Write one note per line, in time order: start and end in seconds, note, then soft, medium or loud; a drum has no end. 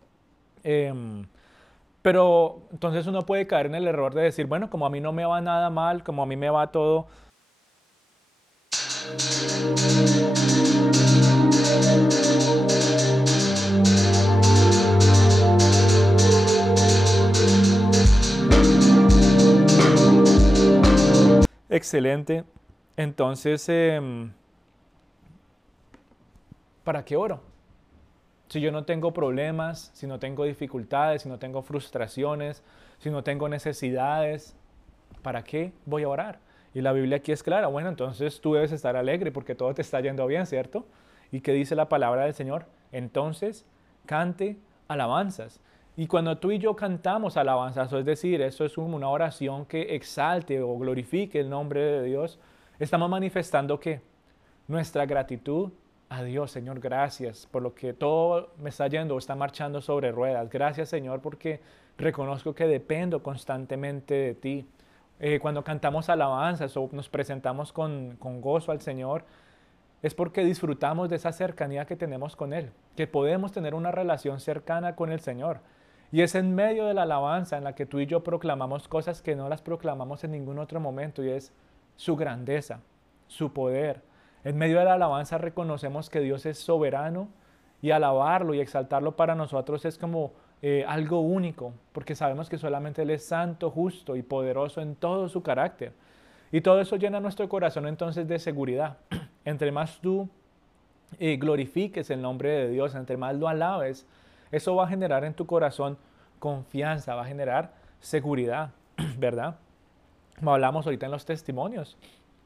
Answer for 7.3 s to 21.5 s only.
8.72 13.35 C3 medium
8.72 18.01 G3 medium
8.72 13.35 D4 medium
8.72 13.35 D#4 medium
8.72 13.35 A#4 medium
8.72 shaker medium
8.90 shaker soft
9.19 shaker medium
9.31 shaker medium
9.48 shaker soft
9.77 shaker medium
9.89 shaker medium
10.07 shaker soft
10.36 shaker medium
10.49 shaker medium
10.65 shaker soft
10.94 shaker medium
11.07 shaker medium
11.23 shaker soft
11.52 shaker medium
11.65 shaker medium
11.82 shaker soft
12.11 shaker medium
12.23 shaker medium
12.40 shaker soft
12.69 shaker medium
12.81 shaker medium
12.98 shaker soft
13.27 shaker medium
13.39 18.01 G2 medium
13.39 21.45 A#3 medium
13.39 18.01 F4 medium
13.39 18.01 A4 medium
13.39 shaker medium
13.56 shaker soft
13.85 shaker medium
13.97 shaker medium
14.13 shaker soft
14.43 shaker medium
14.55 shaker medium
14.72 shaker soft
15.01 shaker medium
15.14 shaker medium
15.30 shaker soft
15.60 shaker medium
15.72 shaker medium
15.89 shaker medium
16.18 shaker medium
16.31 shaker medium
16.48 shaker soft
16.77 shaker medium
16.89 shaker medium
17.06 shaker medium
17.35 shaker medium
17.48 shaker medium
17.64 shaker soft
17.93 shaker medium
18.05 21.45 C3 medium
18.05 21.45 D#3 medium
18.05 21.45 G3 medium
18.05 21.45 D5 medium
18.05 kick loud
18.05 shaker medium
18.22 shaker soft
18.49 18.88 G3 medium
18.49 18.89 C4 medium
18.49 18.89 D4 medium
18.49 18.90 D#4 medium
18.49 18.90 A#4 medium
18.49 kick medium
18.49 cross-stick medium
18.49 shaker medium
18.63 shaker medium
18.81 shaker soft
18.89 20.04 G3 medium
18.89 20.05 C4 medium
18.89 20.06 D4 medium
18.94 20.07 D#4 medium
18.94 20.08 A#4 medium
19.09 kick medium
19.09 shaker medium
19.22 shaker medium
19.39 shaker soft
19.68 shaker medium
19.79 cross-stick medium
19.79 shaker medium
19.96 shaker soft
20.05 20.78 G3 medium
20.05 20.79 C4 medium
20.05 20.80 D4 medium
20.11 20.81 D#4 medium
20.11 20.82 G4 medium
20.26 shaker medium
20.37 kick loud
20.37 shaker medium
20.55 shaker soft
20.81 21.20 G3 medium
20.81 21.22 C4 medium
20.81 21.22 D4 medium
20.81 21.22 D#4 medium
20.81 kick medium
20.81 cross-stick medium
20.81 shaker medium
20.86 21.23 C5 loud
20.97 shaker medium
21.14 shaker soft
21.22 21.45 G3 medium
21.22 21.45 C4 medium
21.22 21.45 D4 medium
21.27 21.45 D#4 medium
21.27 21.45 A#4 medium
21.41 kick medium
21.41 shaker medium